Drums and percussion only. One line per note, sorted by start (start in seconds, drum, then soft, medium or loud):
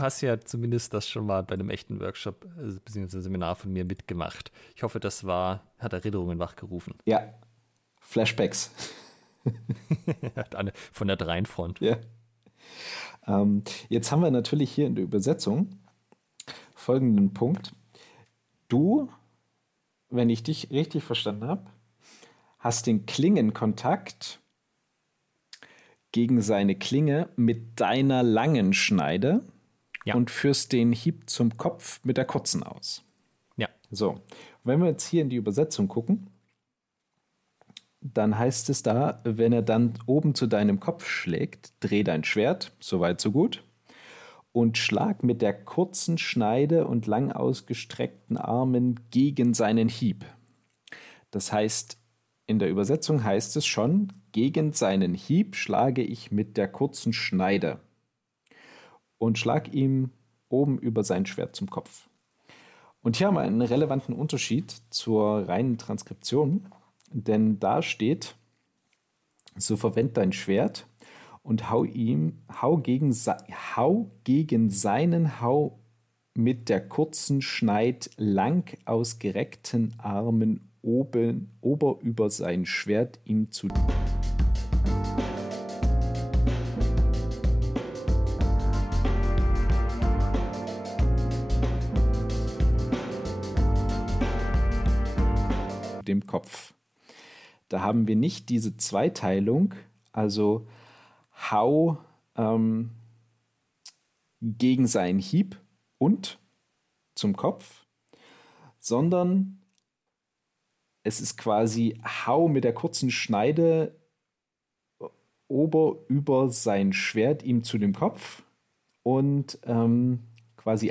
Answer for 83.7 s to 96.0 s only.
83.75 kick loud
83.75 closed hi-hat medium
83.88 cross-stick loud
83.88 snare loud
84.06 closed hi-hat medium
84.23 closed hi-hat medium
84.39 kick medium
84.39 closed hi-hat medium
84.55 closed hi-hat medium
84.73 kick medium
84.73 closed hi-hat soft
84.86 closed hi-hat medium
85.04 closed hi-hat soft
85.18 cross-stick loud
85.18 snare loud
85.37 closed hi-hat medium
85.51 closed hi-hat medium
85.68 closed hi-hat medium
85.83 kick loud
85.83 closed hi-hat medium
86.01 closed hi-hat medium
86.15 closed hi-hat medium
86.33 kick loud
86.33 closed hi-hat medium
86.47 cross-stick loud
86.47 snare loud
86.65 closed hi-hat medium
86.81 closed hi-hat medium
86.97 kick medium
86.97 closed hi-hat medium
87.13 closed hi-hat medium
87.31 closed hi-hat soft
87.44 kick medium
87.44 closed hi-hat medium
87.62 closed hi-hat soft
87.76 cross-stick loud
87.76 snare loud
87.95 closed hi-hat medium
88.08 kick medium
88.08 closed hi-hat medium
88.26 closed hi-hat medium
88.41 kick loud
88.41 closed hi-hat medium
88.59 closed hi-hat medium
88.73 closed hi-hat medium
88.92 closed hi-hat medium
89.05 cross-stick loud
89.05 snare loud
89.23 closed hi-hat medium
89.38 kick loud
89.38 closed hi-hat medium
89.55 closed hi-hat medium
89.70 kick medium
89.70 closed hi-hat medium
89.89 closed hi-hat medium
90.02 kick loud
90.02 closed hi-hat medium
90.20 closed hi-hat medium
90.34 cross-stick loud
90.34 snare loud
90.53 closed hi-hat medium
90.67 closed hi-hat medium
90.85 closed hi-hat medium
90.99 kick loud
90.99 closed hi-hat medium
91.17 closed hi-hat medium
91.31 closed hi-hat medium
91.49 closed hi-hat medium
91.63 cross-stick loud
91.63 snare loud
91.81 closed hi-hat medium
91.96 kick loud
91.96 closed hi-hat medium
92.13 closed hi-hat medium
92.29 closed hi-hat medium
92.47 closed hi-hat soft
92.60 kick medium
92.60 closed hi-hat medium
92.78 closed hi-hat soft
92.92 cross-stick loud
92.92 snare loud
93.11 closed hi-hat medium
93.25 closed hi-hat medium
93.43 closed hi-hat medium
93.57 kick loud
93.57 closed hi-hat medium
93.75 closed hi-hat medium
93.89 closed hi-hat medium
94.08 closed hi-hat medium
94.21 cross-stick loud
94.21 snare loud
94.39 closed hi-hat medium
94.54 kick loud
94.54 closed hi-hat medium
94.71 closed hi-hat medium
94.86 kick medium
94.86 closed hi-hat medium
95.05 closed hi-hat medium
95.18 kick loud
95.18 closed hi-hat medium
95.36 closed hi-hat medium
95.50 cross-stick loud
95.50 snare loud
95.69 closed hi-hat medium
95.83 closed hi-hat medium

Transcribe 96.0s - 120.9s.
dem Kopf. Da haben wir nicht diese Zweiteilung, also hau ähm, gegen seinen Hieb und zum Kopf, sondern es ist quasi Hau mit der kurzen Schneide ober über sein Schwert ihm zu dem Kopf und ähm, quasi